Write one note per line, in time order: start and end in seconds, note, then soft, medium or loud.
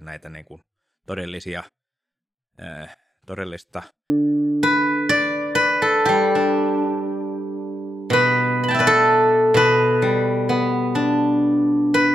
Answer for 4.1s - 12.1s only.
4.10 5.12 D3 soft
4.10 5.07 D5 medium
4.63 5.55 B4 medium
5.09 6.94 D5 medium
5.55 7.59 B4 medium
5.82 8.01 A4 soft
6.05 9.08 G3 soft
6.05 8.41 G4 medium
6.35 8.36 D4 soft
8.10 9.53 B2 soft
8.10 8.80 B4 medium
8.63 9.98 B5 soft
8.68 10.26 G5 soft
8.68 10.13 A5 soft
8.74 10.46 E5 soft
8.79 9.56 B4 soft
8.79 10.63 D5 soft
8.87 11.06 A4 medium
9.54 12.14 B2 soft
9.54 11.61 B4 medium
10.02 11.90 G3 soft
10.49 12.14 B3 soft
10.95 12.14 D4 soft
11.94 12.14 B4 medium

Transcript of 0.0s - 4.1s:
näitä niin kuin todellisia, ää, todellista